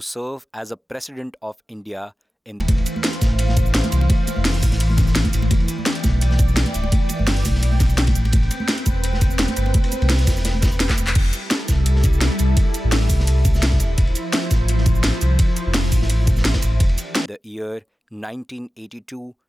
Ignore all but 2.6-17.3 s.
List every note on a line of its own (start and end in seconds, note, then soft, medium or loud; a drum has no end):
2.60 8.12 E3 medium
2.60 5.48 C5 medium
2.60 5.48 F5 medium
2.60 ride medium
2.60 muted conga medium
2.68 2.84 D1 loud
2.68 kick loud
2.68 closed hi-hat medium
2.68 ride medium
2.68 high conga medium
2.78 ride soft
2.86 closed hi-hat medium
2.86 ride medium
2.86 cabasa medium
2.96 high conga medium
3.04 snare loud
3.04 closed hi-hat medium
3.04 ride medium
3.13 closed hi-hat soft
3.13 ride soft
3.21 3.82 A1 medium
3.21 kick medium
3.21 snare medium
3.21 closed hi-hat medium
3.21 ride medium
3.21 muted conga medium
3.21 high conga loud
3.21 cabasa medium
3.38 closed hi-hat loud
3.38 ride loud
3.48 snare soft
3.48 high conga medium
3.57 kick loud
3.57 closed hi-hat medium
3.57 ride medium
3.57 cabasa medium
3.66 cabasa soft
3.74 snare loud
3.74 closed hi-hat loud
3.74 ride medium
3.84 closed hi-hat soft
3.84 high conga medium
3.92 4.08 C2 medium
3.92 closed hi-hat medium
3.92 ride medium
3.92 cabasa medium
4.01 muted conga medium
4.09 kick loud
4.09 closed hi-hat medium
4.09 ride medium
4.09 high conga medium
4.27 closed hi-hat medium
4.27 ride medium
4.27 muted conga medium
4.27 cabasa medium
4.36 4.61 F1 loud
4.36 high conga medium
4.45 snare loud
4.45 closed hi-hat medium
4.45 open hi-hat medium
4.54 snare soft
4.54 closed hi-hat soft
4.63 5.23 A1 medium
4.63 kick medium
4.63 open hi-hat medium
4.63 ride medium
4.63 muted conga medium
4.63 high conga medium
4.63 cabasa medium
4.72 snare soft
4.72 closed hi-hat soft
4.80 closed hi-hat loud
4.80 ride loud
4.90 high conga medium
4.98 kick loud
4.98 snare soft
4.98 closed hi-hat medium
4.98 ride medium
4.98 cabasa medium
5.07 snare soft
5.07 cabasa soft
5.15 snare loud
5.15 closed hi-hat medium
5.15 ride medium
5.24 kick medium
5.24 snare soft
5.24 closed hi-hat soft
5.24 high conga loud
5.33 5.49 A1 medium
5.33 closed hi-hat medium
5.33 ride medium
5.33 cabasa medium
5.42 ride soft
5.42 muted conga medium
5.51 5.67 E1 loud
5.51 8.13 D5 medium
5.51 11.12 G5 medium
5.51 kick loud
5.51 closed hi-hat medium
5.51 ride loud
5.51 high conga loud
5.60 ride soft
5.68 closed hi-hat medium
5.68 ride medium
5.68 cabasa medium
5.78 high conga medium
5.86 snare loud
5.86 closed hi-hat medium
5.86 ride medium
5.95 closed hi-hat soft
5.95 ride soft
6.03 6.65 B1 medium
6.03 kick medium
6.03 snare soft
6.03 closed hi-hat medium
6.03 ride medium
6.03 muted conga medium
6.03 high conga medium
6.03 cabasa medium
6.21 closed hi-hat medium
6.21 ride medium
6.31 snare soft
6.31 high conga medium
6.39 kick loud
6.39 closed hi-hat medium
6.39 ride medium
6.39 cabasa medium
6.48 cabasa soft
6.56 snare loud
6.56 closed hi-hat medium
6.56 ride loud
6.66 closed hi-hat soft
6.66 high conga medium
6.74 6.90 D1 medium
6.74 closed hi-hat medium
6.74 ride medium
6.74 cabasa medium
6.84 muted conga medium
6.92 kick loud
6.92 closed hi-hat medium
6.92 ride medium
6.92 high conga loud
7.09 closed hi-hat medium
7.09 ride medium
7.09 muted conga medium
7.09 cabasa medium
7.19 7.44 G1 loud
7.19 high conga medium
7.27 snare loud
7.27 closed hi-hat medium
7.27 open hi-hat medium
7.37 snare medium
7.37 closed hi-hat soft
7.45 8.17 B1 medium
7.45 kick medium
7.45 open hi-hat medium
7.45 ride medium
7.45 muted conga soft
7.45 high conga medium
7.45 cabasa medium
7.54 snare soft
7.63 closed hi-hat medium
7.63 ride medium
7.72 high conga medium
7.80 kick loud
7.80 snare soft
7.80 closed hi-hat medium
7.80 ride medium
7.80 cabasa medium
7.89 ride soft
7.89 cabasa soft
7.98 snare loud
7.98 closed hi-hat medium
7.98 ride medium
8.07 kick medium
8.07 closed hi-hat soft
8.07 ride medium
8.07 high conga medium
8.15 8.32 A1 medium
8.15 11.13 C4 medium
8.15 11.13 B4 medium
8.15 closed hi-hat medium
8.15 ride soft
8.15 cabasa medium
8.25 ride medium
8.25 muted conga medium
8.32 8.49 A1 loud
8.32 kick loud
8.32 closed hi-hat medium
8.32 ride medium
8.32 high conga medium
8.43 ride soft
8.51 closed hi-hat medium
8.51 ride medium
8.51 cabasa medium
8.60 high conga medium
8.68 snare loud
8.68 closed hi-hat medium
8.68 ride medium
8.78 closed hi-hat soft
8.78 ride soft
8.86 9.47 E1 medium
8.86 kick medium
8.86 closed hi-hat medium
8.86 ride medium
8.86 muted conga soft
8.86 high conga loud
8.86 cabasa medium
9.04 closed hi-hat medium
9.04 ride medium
9.13 snare soft
9.13 high conga medium
9.21 kick loud
9.21 closed hi-hat medium
9.21 ride medium
9.21 cabasa medium
9.31 cabasa soft
9.39 snare loud
9.39 closed hi-hat medium
9.39 ride loud
9.48 closed hi-hat soft
9.48 high conga loud
9.56 9.73 G1 medium
9.56 closed hi-hat medium
9.56 ride medium
9.56 cabasa medium
9.66 ride soft
9.66 muted conga medium
9.74 kick loud
9.74 closed hi-hat medium
9.74 ride medium
9.74 high conga medium
9.84 ride medium
9.92 closed hi-hat medium
9.92 ride soft
9.92 muted conga medium
9.92 cabasa medium
10.01 10.26 C2 loud
10.01 ride medium
10.01 high conga medium
10.09 snare loud
10.09 closed hi-hat medium
10.09 open hi-hat medium
10.19 snare medium
10.19 closed hi-hat soft
10.27 10.88 E1 medium
10.27 kick medium
10.27 snare loud
10.27 open hi-hat medium
10.27 ride medium
10.27 muted conga medium
10.27 high conga loud
10.27 cabasa medium
10.37 snare soft
10.37 cabasa soft
10.45 snare medium
10.45 closed hi-hat loud
10.45 ride medium
10.55 high conga medium
10.62 kick loud
10.62 snare soft
10.62 snare loud
10.62 closed hi-hat medium
10.62 ride medium
10.62 cabasa medium
10.72 cabasa soft
10.80 snare loud
10.80 closed hi-hat medium
10.80 ride medium
10.89 kick medium
10.89 snare loud
10.89 clap medium
10.89 closed hi-hat soft
10.89 ride medium
10.89 high conga loud
10.98 11.14 E1 medium
10.98 closed hi-hat medium
10.98 cabasa medium
11.07 clap loud
11.07 closed hi-hat soft
11.07 ride medium
11.07 muted conga medium
11.15 11.31 F1 loud
11.15 13.78 G3 medium
11.15 16.76 E4 medium
11.15 13.78 A4 medium
11.15 kick loud
11.15 closed hi-hat medium
11.15 crash loud
11.15 ride medium
11.24 ride soft
11.33 closed hi-hat medium
11.33 ride medium
11.33 cabasa medium
11.50 snare loud
11.50 closed hi-hat loud
11.50 ride medium
11.61 ride soft
11.68 12.29 C2 medium
11.68 kick medium
11.68 snare soft
11.68 closed hi-hat medium
11.68 ride medium
11.68 cabasa medium
11.86 closed hi-hat loud
11.86 ride medium
11.96 snare soft
12.04 kick loud
12.04 closed hi-hat medium
12.04 ride medium
12.04 cabasa medium
12.13 cabasa soft
12.21 snare loud
12.21 closed hi-hat loud
12.21 ride loud
12.39 12.55 C2 medium
12.39 closed hi-hat medium
12.39 ride medium
12.39 cabasa medium
12.57 kick loud
12.57 closed hi-hat loud
12.57 ride medium
12.74 closed hi-hat medium
12.74 ride medium
12.74 cabasa medium
12.84 13.08 A1 loud
12.92 snare loud
12.92 closed hi-hat loud
12.92 open hi-hat medium
13.01 snare soft
13.09 13.82 C2 medium
13.09 kick medium
13.09 open hi-hat medium
13.09 ride medium
13.09 cabasa medium
13.20 snare soft
13.27 closed hi-hat loud
13.27 ride medium
13.45 kick loud
13.45 closed hi-hat medium
13.45 ride medium
13.45 cabasa medium
13.54 snare soft
13.54 cabasa soft
13.62 snare loud
13.62 closed hi-hat loud
13.62 ride loud
13.72 kick medium
13.72 snare medium
13.79 13.96 D1 medium
13.79 16.78 F3 medium
13.79 16.78 C5 medium
13.79 closed hi-hat medium
13.79 ride medium
13.79 cabasa medium
13.98 14.14 D1 loud
13.98 kick loud
13.98 closed hi-hat medium
13.98 ride loud
14.07 ride soft
14.15 closed hi-hat medium
14.15 ride medium
14.15 cabasa medium
14.33 snare loud
14.33 closed hi-hat medium
14.33 ride medium
14.42 ride soft
14.51 15.12 A1 medium
14.51 kick medium
14.51 snare medium
14.51 closed hi-hat medium
14.51 ride medium
14.51 cabasa medium
14.68 closed hi-hat loud
14.68 ride medium
14.78 snare soft
14.86 kick loud
14.86 closed hi-hat medium
14.86 ride medium
14.86 cabasa medium
14.95 cabasa soft
15.03 snare loud
15.03 closed hi-hat loud
15.03 ride medium
15.21 15.37 C2 medium
15.21 closed hi-hat medium
15.21 ride medium
15.21 cabasa medium
15.39 kick loud
15.39 closed hi-hat medium
15.39 ride medium
15.56 closed hi-hat medium
15.56 ride medium
15.56 cabasa medium
15.66 15.91 F1 loud
15.74 snare loud
15.74 closed hi-hat medium
15.74 open hi-hat medium
15.84 snare soft
15.92 16.53 A1 medium
15.92 kick medium
15.92 open hi-hat medium
15.92 ride medium
15.92 cabasa medium
16.01 snare soft
16.10 closed hi-hat loud
16.10 ride medium
16.27 kick loud
16.27 closed hi-hat medium
16.27 ride medium
16.27 cabasa medium
16.37 snare soft
16.37 cabasa soft
16.45 snare loud
16.45 closed hi-hat medium
16.45 ride medium
16.54 kick medium
16.54 snare loud
16.54 ride medium
16.62 16.79 A1 medium
16.62 closed hi-hat medium
16.62 ride medium
16.62 cabasa medium
16.80 16.96 E1 loud
16.80 17.26 E3 medium
16.80 17.26 D4 medium
16.80 17.26 G4 medium
16.80 kick loud
16.80 closed hi-hat medium
16.80 ride medium
16.89 ride soft
16.98 closed hi-hat medium
16.98 ride medium
16.98 cabasa medium
17.15 snare loud
17.15 closed hi-hat medium
17.15 ride loud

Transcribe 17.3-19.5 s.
the year 1982